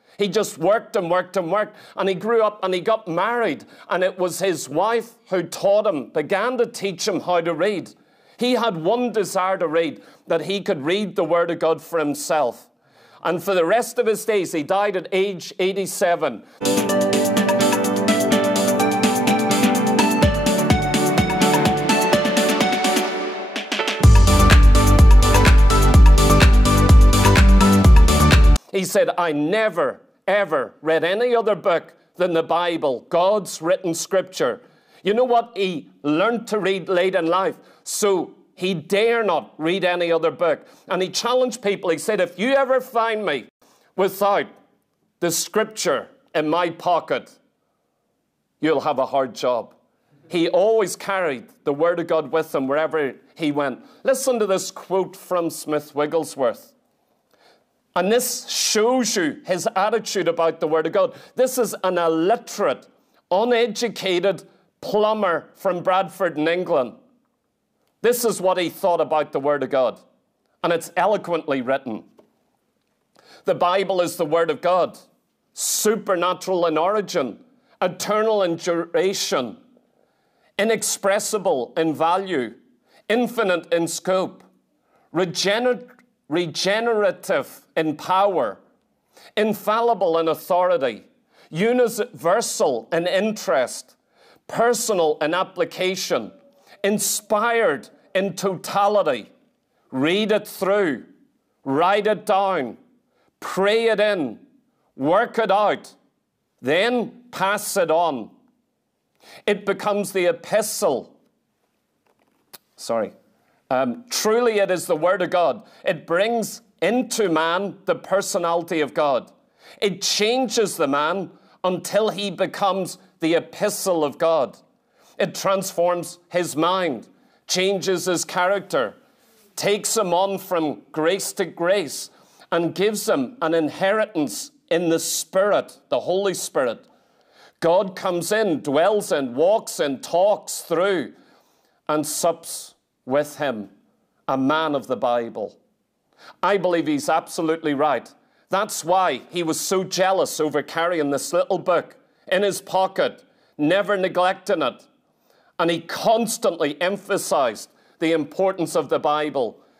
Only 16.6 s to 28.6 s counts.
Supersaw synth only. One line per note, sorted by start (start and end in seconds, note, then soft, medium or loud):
16.65 16.75 G3 medium
16.65 16.75 B3 medium
16.65 16.75 D4 medium
16.65 16.75 A4 medium
16.65 16.75 D5 medium
16.77 16.86 G3 medium
16.77 16.86 B3 medium
16.77 16.86 D4 medium
16.77 16.86 A4 medium
16.77 16.86 D5 loud
16.89 17.05 G3 medium
16.89 17.05 B3 medium
16.89 17.05 D4 medium
16.89 17.05 A4 medium
16.89 17.05 D5 medium
17.13 17.34 G3 medium
17.13 17.34 B3 medium
17.13 17.34 D4 medium
17.13 17.34 A4 medium
17.13 17.34 D5 loud
17.37 17.58 G3 medium
17.37 17.58 B3 medium
17.37 17.58 D4 medium
17.37 17.58 A4 medium
17.37 17.58 D5 medium
17.61 17.71 G3 medium
17.61 17.71 B3 medium
17.61 17.71 D4 medium
17.61 17.71 A4 medium
17.61 17.71 D5 medium
17.72 17.83 G3 medium
17.72 17.83 B3 medium
17.72 17.83 D4 medium
17.72 17.83 A4 medium
17.72 17.83 B4 loud
17.84 18.05 G3 medium
17.84 18.05 B3 medium
17.84 18.05 D4 medium
17.84 18.05 A4 medium
17.84 18.05 D5 medium
18.08 18.29 G3 loud
18.08 18.29 B3 medium
18.08 18.29 D4 medium
18.08 18.29 A4 medium
18.08 18.29 E5 loud
18.32 18.53 G3 medium
18.32 18.53 B3 medium
18.32 18.53 D4 medium
18.32 18.53 A4 medium
18.32 18.53 D5 medium
18.56 18.66 G3 medium
18.56 18.66 B3 medium
18.56 18.66 D4 medium
18.56 18.66 A4 medium
18.56 18.66 D5 medium
18.68 18.77 G3 medium
18.68 18.77 B3 medium
18.68 18.77 D4 medium
18.68 18.77 A4 medium
18.68 18.77 D5 loud
18.80 18.96 G3 medium
18.80 18.96 B3 medium
18.80 18.96 D4 medium
18.80 18.96 A4 medium
18.80 18.96 D5 loud
19.03 19.24 G3 medium
19.03 19.24 B3 medium
19.03 19.24 D4 medium
19.03 19.24 A4 medium
19.03 19.24 D5 loud
19.27 19.48 G3 medium
19.27 19.48 B3 medium
19.27 19.48 D4 medium
19.27 19.48 A4 medium
19.27 19.48 D5 medium
19.51 19.61 G3 medium
19.51 19.61 B3 medium
19.51 19.61 D4 medium
19.51 19.61 A4 medium
19.51 19.61 D5 medium
19.63 19.73 G3 medium
19.63 19.73 B3 medium
19.63 19.73 D4 medium
19.63 19.73 A4 medium
19.63 19.73 B4 loud
19.75 19.96 G3 medium
19.75 19.96 B3 medium
19.75 19.96 D4 medium
19.75 19.96 A4 medium
19.75 19.96 D5 medium
19.99 20.20 G3 loud
19.99 20.20 B3 medium
19.99 20.20 D4 medium
19.99 20.20 A4 medium
19.99 20.20 E5 loud
20.22 20.43 F#3 medium
20.22 20.43 A3 medium
20.22 20.43 D4 medium
20.22 20.43 A4 medium
20.22 20.43 D5 medium
20.46 20.56 F#3 medium
20.46 20.56 A3 medium
20.46 20.56 D4 medium
20.46 20.56 A4 medium
20.46 20.56 D5 loud
20.58 20.67 F#3 loud
20.58 20.67 A3 medium
20.58 20.67 D4 medium
20.58 20.67 A4 medium
20.58 20.67 D5 loud
20.70 20.86 F#3 medium
20.70 20.86 A3 medium
20.70 20.86 D4 medium
20.70 20.86 A4 medium
20.70 20.86 D5 medium
20.94 21.15 F#3 medium
20.94 21.15 A3 medium
20.94 21.15 D4 medium
20.94 21.15 A4 medium
20.94 21.15 D5 loud
21.18 21.39 F#3 medium
21.18 21.39 A3 medium
21.18 21.39 D4 medium
21.18 21.39 A4 medium
21.18 21.39 D5 medium
21.42 21.52 F#3 medium
21.42 21.52 A3 medium
21.42 21.52 D4 medium
21.42 21.52 A4 medium
21.42 21.52 D5 medium
21.53 21.64 F#3 medium
21.53 21.64 A3 medium
21.53 21.64 D4 medium
21.53 21.64 A4 medium
21.53 21.64 C5 loud
21.65 21.86 F#3 medium
21.65 21.86 A3 medium
21.65 21.86 D4 medium
21.65 21.86 D5 medium
21.89 22.10 F#3 loud
21.89 22.10 A3 loud
21.89 22.10 D4 medium
21.89 22.10 A4 medium
21.89 22.10 E5 loud
22.13 22.34 F#3 medium
22.13 22.34 A3 medium
22.13 22.34 D4 medium
22.13 22.34 A4 medium
22.13 22.34 D5 medium
22.37 22.47 F#3 medium
22.37 22.47 A3 medium
22.37 22.47 D4 medium
22.37 22.47 A4 medium
22.37 22.47 D5 loud
22.49 22.58 F#3 loud
22.49 22.58 A3 medium
22.49 22.58 D4 medium
22.49 22.58 A4 medium
22.49 22.58 D5 loud
22.61 22.77 F#3 medium
22.61 22.77 D4 medium
22.61 22.77 D5 medium
22.84 23.05 F#3 medium
22.84 23.05 A3 medium
22.84 23.05 D4 medium
22.84 23.05 A4 medium
22.84 23.05 D5 loud
24.03 24.24 G3 medium
24.03 24.24 B3 medium
24.03 24.24 D4 medium
24.03 24.24 A4 medium
24.03 24.24 D5 medium
24.27 24.37 G3 medium
24.27 24.37 B3 medium
24.27 24.37 D4 medium
24.27 24.37 A4 medium
24.27 24.37 D5 loud
24.39 24.48 G3 medium
24.39 24.48 B3 medium
24.39 24.48 D4 medium
24.39 24.48 A4 medium
24.39 24.48 D5 loud
24.51 24.67 G3 medium
24.51 24.67 B3 medium
24.51 24.67 D4 medium
24.51 24.67 A4 medium
24.75 24.96 G3 medium
24.75 24.96 B3 medium
24.75 24.96 D4 medium
24.75 24.96 A4 medium
24.75 24.96 D5 loud
24.99 25.20 G3 medium
24.99 25.20 B3 medium
24.99 25.20 D4 medium
24.99 25.20 A4 medium
24.99 25.20 D5 medium
25.22 25.33 G3 medium
25.22 25.33 B3 medium
25.22 25.33 D4 medium
25.22 25.33 A4 medium
25.22 25.33 D5 loud
25.34 25.45 G3 medium
25.34 25.45 B3 medium
25.34 25.45 D4 medium
25.34 25.45 A4 medium
25.34 25.45 B4 loud
25.70 25.91 G3 loud
25.70 25.91 B3 medium
25.70 25.91 D4 medium
25.70 25.91 A4 medium
25.70 25.91 E5 loud
25.94 26.15 G3 medium
25.94 26.15 B3 medium
25.94 26.15 D4 medium
25.94 26.15 A4 medium
25.94 26.15 D5 medium
26.18 26.28 G3 medium
26.18 26.28 B3 medium
26.18 26.28 D4 medium
26.18 26.28 A4 medium
26.18 26.28 D5 loud
26.30 26.39 G3 loud
26.30 26.39 B3 medium
26.30 26.39 D4 medium
26.30 26.39 A4 medium
26.30 26.39 D5 loud
26.42 26.58 G3 medium
26.42 26.58 D4 medium
26.42 26.58 D5 medium
26.65 26.86 G3 medium
26.65 26.86 B3 medium
26.65 26.86 D4 medium
26.65 26.86 A4 medium
26.65 26.86 D5 loud
26.89 27.10 G3 medium
26.89 27.10 B3 medium
26.89 27.10 D4 medium
26.89 27.10 A4 medium
26.89 27.10 D5 loud
27.13 27.23 G3 medium
27.13 27.23 B3 medium
27.13 27.23 D4 medium
27.13 27.23 A4 medium
27.13 27.23 D5 medium
27.25 27.35 G3 loud
27.25 27.35 B3 medium
27.25 27.35 D4 medium
27.25 27.35 A4 medium
27.25 27.35 B4 loud
27.37 27.58 D4 medium
27.37 27.58 A4 medium
27.61 27.82 G3 loud
27.61 27.82 B3 medium
27.61 27.82 D4 medium
27.61 27.82 A4 medium
27.61 27.82 E5 loud
27.84 28.05 F#3 medium
27.84 28.05 A3 medium
27.84 28.05 D4 medium
27.84 28.05 A4 medium
27.84 28.05 D5 medium
28.08 28.18 F#3 medium
28.08 28.18 A3 medium
28.08 28.18 D4 medium
28.08 28.18 A4 medium
28.08 28.18 D5 loud
28.20 28.29 F#3 loud
28.20 28.29 A3 medium
28.20 28.29 D4 medium
28.20 28.29 A4 medium
28.20 28.29 D5 loud
28.32 28.48 F#3 medium
28.32 28.48 A3 medium
28.32 28.48 D4 medium
28.32 28.48 A4 medium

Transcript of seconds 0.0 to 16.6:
He just worked and worked and worked. And he grew up and he got married. And it was his wife who taught him, began to teach him how to read. He had one desire to read, that he could read the Word of God for himself. And for the rest of his days, he died at age 87.